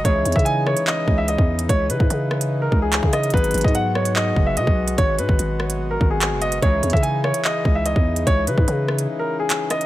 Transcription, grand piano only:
\new Staff \with { instrumentName = "Grand piano" } { \time 4/4 \key cis \dorian \tempo 4 = 146 cis''8. e''16 gis''8 cis''8 dis''8. e''16 dis''4 | cis''8 b'4.~ b'16 ais'8 gis'8. dis''8 | b'8. dis''16 fis''8 cis''8 dis''8. e''16 dis''4 | cis''8 b'4.~ b'16 ais'8 gis'8. dis''8 |
cis''8. e''16 gis''8 cis''8 dis''8. e''16 dis''4 | cis''8 b'4.~ b'16 ais'8 gis'8. dis''8 | }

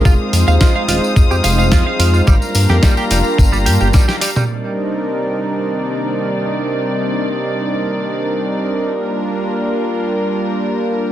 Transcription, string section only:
\new Staff \with { instrumentName = "String section" } { \time 4/4 \key c \minor \tempo 4 = 108 << { <aes' ees'''>1 | <g' bes''>1 | <c bes d''>1~ | <c bes d''>1 |
<g bes'>1 | } \\ { f''1~ | f''1 | ees1~ | ees1 |
f'1 | } >> }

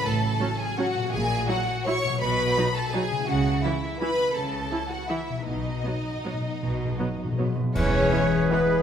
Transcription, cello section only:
\new Staff \with { instrumentName = "Cello section" } { \clef bass \time 3/4 \key e \major \tempo 4 = 163 a,4 r2 | ais,4 r2 | b,4 r2 | cis4 r2 |
cis4 r2 | b,4 r2 | b,4 r2 | e,4 r2 | }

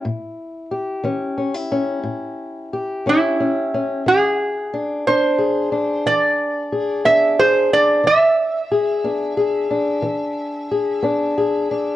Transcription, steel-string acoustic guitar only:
\new Staff \with { instrumentName = "Steel-string acoustic guitar" } { \time 12/8 \key e \dorian \tempo 4. = 60 << { r4 g'8 cis'8 cis'16 e'16 cis'4. g'8 cis'8 cis'8 cis'8 | r4 d'8 d'8 gis'8 d'4. gis'8 d'8 gis'8 d'8 | r4 gis'8 d'8 gis'8 d'4. gis'8 d'8 gis'8 d'8 | } \\ { a,4 r8 e4 r8 a,4 r8 e4 r8 | e4 r8 b4 r8 e4 r8 b4 r8 | e4 r8 b4 r8 e4 r8 b4 r8 | } >> }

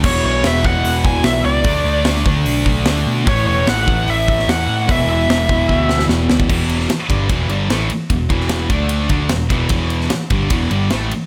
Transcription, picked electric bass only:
\new Staff \with { instrumentName = "Picked electric bass" } { \clef bass \time 4/4 \key d \lydian \tempo 4 = 149 e,,8 b,,8 e,,8 e,,8 e,,4 b,,8 cis,8 | d,8 d,8 d,8 d,8 b,,4 d,8 b,8 | a,,8 e,,8 a,,8 a,,8 a,,4 e,8 a,8 | e,,8 e,,8 e,,8 e,,8 d,4 e,,8 d,8 |
e,,4 r8 g,,8 e,,8 g,,8 a,,8 r8 | e,,8 e,,4 d,4 d,8 e,,8 e,,8 | e,,4 r8 g,,8 e,,8 g,,8 a,,8 r8 | }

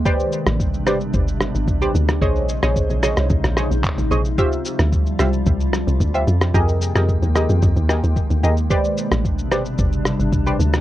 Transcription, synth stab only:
\new Staff \with { instrumentName = "Synth stab" } { \time 4/4 \key a \phrygian \tempo 4 = 111 <g' b' c'' d''>4 r8 <g' b' c'' d''>16 r4. <g' b' c'' d''>16 r8 | <aes' c'' des'' ees''>8. <aes' c'' des'' ees''>8. <aes' c'' des'' ees''>8 r8 <aes' c'' des'' ees''>16 r8. <aes' c'' des'' ees''>16 r16 | <f' g' c'' e''>4 r8 <f' g' c'' e''>16 r4. <f' g' c'' e''>16 r8 | <g' aes' bes' ees''>8. <g' aes' bes' ees''>8. <g' aes' bes' ees''>8 r8 <g' aes' bes' ees''>16 r8. <g' aes' bes' ees''>16 r16 |
<g' b' c'' d''>4 r8 <g' b' c'' d''>16 r4. <g' b' c'' d''>16 r8 | }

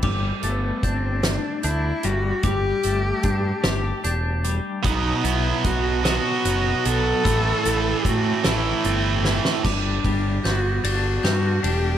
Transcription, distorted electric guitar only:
\new Staff \with { instrumentName = "Distorted electric guitar" } { \clef bass \time 6/8 \key g \major \tempo 4. = 50 r2. | r2. | <b, fis b>4. <b, fis b>4. | <a, e a>4. <a, e a>4. |
r2. | }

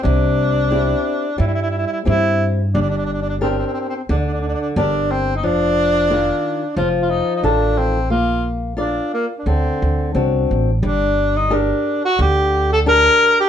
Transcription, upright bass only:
\new Staff \with { instrumentName = "Upright bass" } { \clef bass \time 4/4 \key d \phrygian \tempo 4 = 89 c,2 g,4 g,4 | g,,2 d,4 g,,4 | f,,2 f,,4 a,,4 | bes,,2 d,8 d,8 c,8 a,,8 |
\key g \minor g,,2 d,2 | }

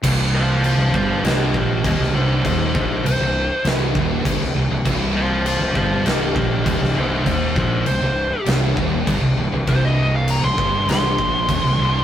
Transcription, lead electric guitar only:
\new Staff \with { instrumentName = "Lead electric guitar" } { \time 4/4 \key c \minor \tempo 4 = 100 r8 <c'' f''>8 <c'' f''>8 <c'' f''>8 <g' ees''>8 <g' ees''>8 <g' ees''>8 <ees' c''>8 | <ees' c''>8 <ees' c''>8 c''4 r2 | r8 <c'' f''>8 <c'' f''>8 <c'' f''>8 <g' ees''>8 <g' ees''>8 <g' ees''>8 <ees' c''>8 | <ees' c''>8 <ees' c''>8 c''4 r2 |
c''16 ees''8 f''16 bes''16 c'''8. c'''2 | }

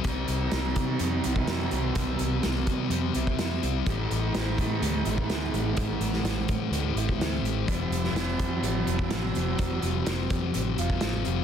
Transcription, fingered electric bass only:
\new Staff \with { instrumentName = "Fingered electric bass" } { \clef bass \time 4/4 \key c \major \tempo 4 = 126 r8 c,8 c,8 c8 f,8 c,8 f,8 c,8 | c,8 c,8 c,8 c8 f,8 c,8 f,8 c,8 | a,,8 a,,8 r8 a,8 d,8 a,,8 d,8 a,,8 | a,,8 a,,8 a,,8 a,8 d,8 a,,8 d,8 a,,8 |
f,,8 f,,8 f,,8 f,8 a,,8 f,,8 a,,8 f,,8 | f,,8 f,,8 f,,8 f,8 a,,8 f,,8 a,,8 f,,8 | }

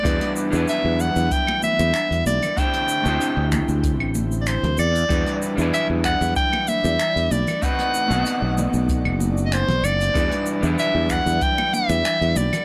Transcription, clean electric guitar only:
\new Staff \with { instrumentName = "Clean electric guitar" } { \time 4/4 \key e \minor \tempo 4 = 95 <g d' e' fis' b'>8. <fis g d' e' b'>2.~ <fis g d' e' b'>16 | <a d' e' g' c''>8. <a d' e' g' c''>2~ <a d' e' g' c''>8. r8 | <g d' e' fis' b'>8. <fis g d' e' b'>2.~ <fis g d' e' b'>16 | <a c' dis' fis' b'>8. <a b c' dis' fis'>2.~ <a b c' dis' fis'>16 |
<g d' e' fis' b'>8. <fis g d' e' b'>2.~ <fis g d' e' b'>16 | }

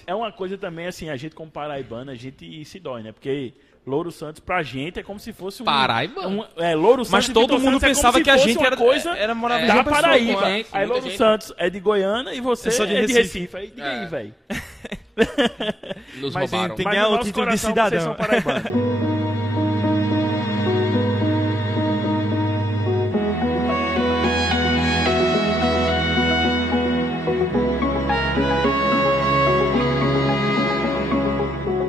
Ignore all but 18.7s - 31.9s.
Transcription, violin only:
\new Staff \with { instrumentName = "Violin" } { \time 4/4 \key gis \minor \tempo 4 = 109 r1 | r1 | r4 cis''8 b'8 gis''8 fis''8 gis''8 e''8~ | e''8 e''8 fis''2 r4 |
r4 ais'8 b'8 cis''4 cis''4 | gis'2. r4 | }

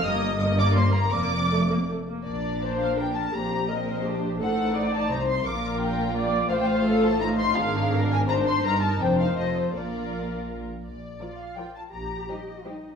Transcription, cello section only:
\new Staff \with { instrumentName = "Cello section" } { \clef bass \time 3/4 \key bes \major \tempo 4 = 167 g,2. | f,2~ f,8 r8 | bes,2. | bes,2. |
a,2 c4 | bes,2. | a,2. | aes,2. |
g,4 f,4 f,4 | bes,2~ bes,8 r8 | r4 f'2 | g'2 ees'4 | }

